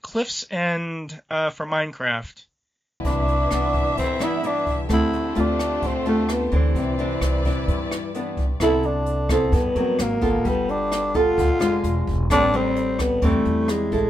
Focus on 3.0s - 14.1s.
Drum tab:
HH |xxxxxxxx|xxxxxxxx|xxxxxxxx|xxxxxxxx|
SD |--r--r--|r--r--r-|--r--r--|r--r--r-|
BD |o--oo--o|o---o---|o--oo--o|o--oo--o|

HH |xxxxxxxx|xxxxxxxx|
SD |--r--r--|r--r--r-|
BD |o--oo--o|o--oo--o|